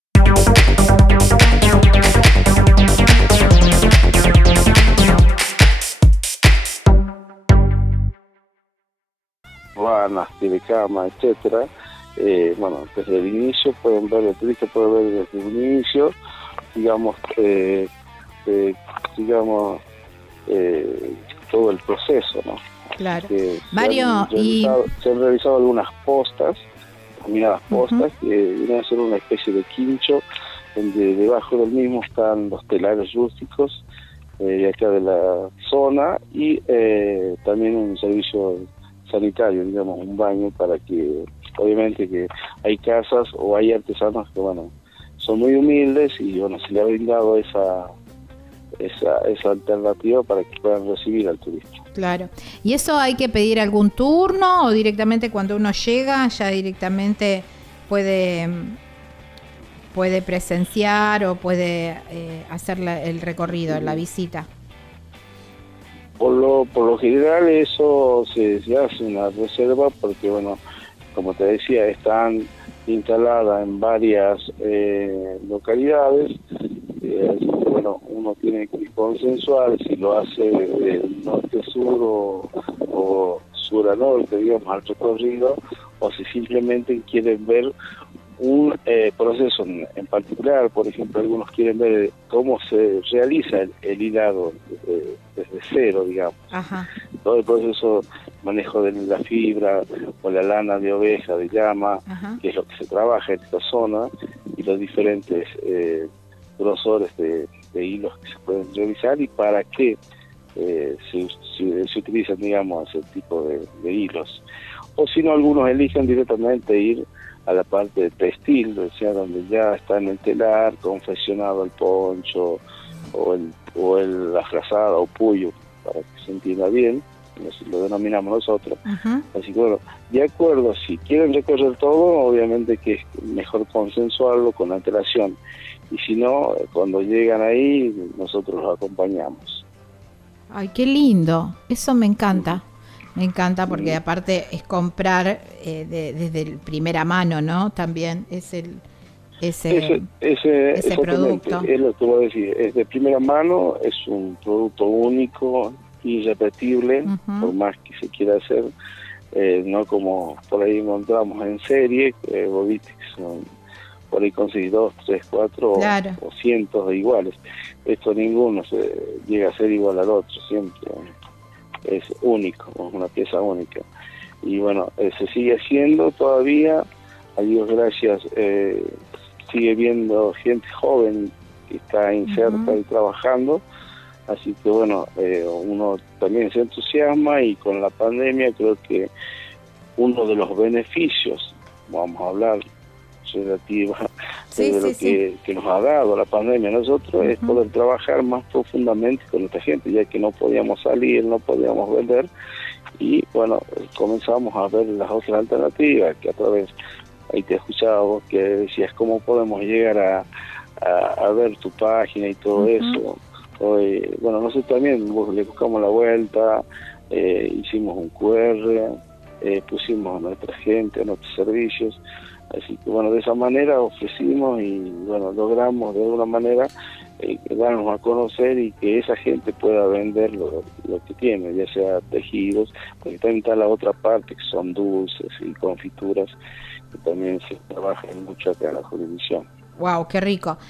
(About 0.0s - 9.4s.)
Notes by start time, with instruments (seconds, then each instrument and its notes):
0.15 synth arpeggio sound G3, kick, closed hi-hat
0.26 analog synth bass G1, synth arpeggio sound G3, closed hi-hat
0.36 analog synth bass G1, open hi-hat
0.47 analog synth bass G1, synth arpeggio sound A#3, closed hi-hat
0.57 kick, clap, closed hi-hat
0.67 analog synth bass G1, closed hi-hat
0.78 analog synth bass G1, synth arpeggio sound G3, open hi-hat
0.88 analog synth bass G1, synth arpeggio sound G3, closed hi-hat
0.99 synth arpeggio sound G3, kick, closed hi-hat
1.09 analog synth bass G1, synth arpeggio sound G3, closed hi-hat
1.20 analog synth bass G1, open hi-hat
1.30 analog synth bass G1, synth arpeggio sound A#3, closed hi-hat
1.41 synth arpeggio sound A#3, kick, clap, closed hi-hat
1.51 analog synth bass G1, closed hi-hat
1.62 analog synth bass G1, synth arpeggio sound G#3, open hi-hat
1.72 analog synth bass G1, synth arpeggio sound G3, closed hi-hat
1.83 synth arpeggio sound G3, kick, closed hi-hat
1.93 analog synth bass G1, synth arpeggio sound G3, closed hi-hat
2.04 analog synth bass G1, clap, open hi-hat
2.14 analog synth bass G1, synth arpeggio sound A#3, closed hi-hat
2.25 kick, clap, closed hi-hat
2.35 analog synth bass G1, closed hi-hat
2.46 analog synth bass G1, synth arpeggio sound G3, open hi-hat
2.56 analog synth bass G1, synth arpeggio sound G3, closed hi-hat
2.67 synth arpeggio sound G3, kick, closed hi-hat
2.77 analog synth bass G1, synth arpeggio sound G3, closed hi-hat
2.88 analog synth bass G1, open hi-hat
2.98 analog synth bass G1, synth arpeggio sound A#3, closed hi-hat
3.09 synth arpeggio sound A#3, kick, clap, closed hi-hat
3.19 analog synth bass G1, closed hi-hat
3.30 analog synth bass G1, synth arpeggio sound G#3, open hi-hat
3.40 analog synth bass G1, synth arpeggio sound G3
3.51 synth arpeggio sound F3, kick, closed hi-hat
3.61 analog synth bass F1, synth arpeggio sound F3, closed hi-hat
3.72 analog synth bass F1, open hi-hat
3.82 analog synth bass F1, synth arpeggio sound A3
3.93 kick, clap, closed hi-hat
4.03 analog synth bass F1, closed hi-hat
4.14 analog synth bass F1, synth arpeggio sound F3, open hi-hat
4.24 analog synth bass F1, synth arpeggio sound F3
4.35 synth arpeggio sound F3, kick, closed hi-hat
4.45 analog synth bass F1, synth arpeggio sound F3, closed hi-hat
4.56 analog synth bass F1, open hi-hat
4.66 analog synth bass F1, synth arpeggio sound A3, closed hi-hat
4.77 synth arpeggio sound A3, kick, clap, closed hi-hat
4.87 analog synth bass F1, closed hi-hat
4.98 analog synth bass F1, synth arpeggio sound G3, open hi-hat
5.08 analog synth bass F1, synth arpeggio sound F3, closed hi-hat
5.19 kick, closed hi-hat
5.29 closed hi-hat
5.40 clap, open hi-hat
5.50 closed hi-hat
5.60 kick, clap, closed hi-hat
5.71 closed hi-hat
5.81 open hi-hat
5.92 closed hi-hat
6.02 kick, closed hi-hat
6.13 closed hi-hat
6.23 open hi-hat
6.34 closed hi-hat
6.44 kick, clap, closed hi-hat
6.55 closed hi-hat
6.65 open hi-hat
6.76 closed hi-hat
6.86 analog synth bass G1, synth arpeggio sound G3, kick
7.49 analog synth bass G1, synth arpeggio sound G3, kick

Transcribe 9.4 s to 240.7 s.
ranas, de cama, etcétera. Eh, bueno, desde el inicio pueden ver, el turista puede ver desde el inicio, digamos, digamos, todo el proceso, ¿no? Claro. Mario, se han, y... se han realizado algunas postas, caminadas postas, que vienen a ser una especie de quincho, donde debajo del mismo están los telares rústicos eh, de acá de la zona y eh, también un servicio sanitario, digamos, un baño para que, obviamente que hay casas o hay artesanos que, bueno, son muy humildes y, bueno, se le ha brindado esa esa, esa alternativa para que puedan recibir al turista. Claro. ¿Y eso hay que pedir algún turno o directamente cuando uno llega ya directamente puede puede presenciar o puede eh, hacer el recorrido, la visita? Por lo, por lo general eso se, hace una reserva porque, bueno, como te decía, están instaladas en varias eh, localidades bueno, uno tiene que consensuar si lo hace de norte-sur o, o sur a norte, digamos, al recorrido, o si simplemente quieren ver un eh, proceso en, particular, por ejemplo, algunos quieren ver cómo se realiza el, hilado desde, cero, digamos. Todo el proceso, manejo de la fibra o la lana de oveja, de llama, que es lo que se trabaja en esta zona, y los diferentes eh, grosores de, hilos que se pueden realizar y para qué eh, se, utilizan, digamos, ese tipo de, hilos. O si no, algunos eligen directamente ir a la parte de textil, o sea, donde ya está en el telar, confeccionado el poncho o el, o el, la frazada o puyo, para que se entienda bien, lo denominamos nosotros. Así que bueno, de acuerdo, si quieren recorrer todo, obviamente que es mejor consensuarlo con antelación y si no, cuando llegan ahí, nosotros los acompañamos. Ay, qué lindo, eso me encanta. Me encanta porque aparte es comprar eh, desde el primera mano, ¿no? También es el ese, ese, ese producto. Es lo que voy a decir, es de primera mano, es un producto único, irrepetible, por más que se quiera hacer, eh, no como por ahí encontramos en serie, eh, vos viste que son, por ahí conseguís dos, tres, cuatro o, cientos de iguales. Esto ninguno se llega a ser igual al otro, siempre es único, es una pieza única. Y bueno, eh, se sigue haciendo todavía, a Dios gracias, eh, sigue viendo gente joven que está inserta y trabajando, así que bueno, eh, uno también se entusiasma y con la pandemia creo que uno de los beneficios, vamos a hablar relativa de lo que, que, nos ha dado la pandemia a nosotros es poder trabajar más profundamente con nuestra gente, ya que no podíamos salir, no podíamos vender y bueno, comenzamos a ver las otras alternativas que a través ahí te escuchaba vos que decías cómo podemos llegar a, a, ver tu página y todo eso. Hoy, bueno, nosotros también le buscamos la vuelta, eh, hicimos un QR, eh, pusimos a nuestra gente, a nuestros servicios, así que bueno, de esa manera ofrecimos y bueno, logramos de alguna manera eh, darnos a conocer y que esa gente pueda vender lo, lo que tiene, ya sea tejidos, porque también está la otra parte que son dulces y confituras que también se trabaja mucho acá en la jurisdicción. Wow, qué rico.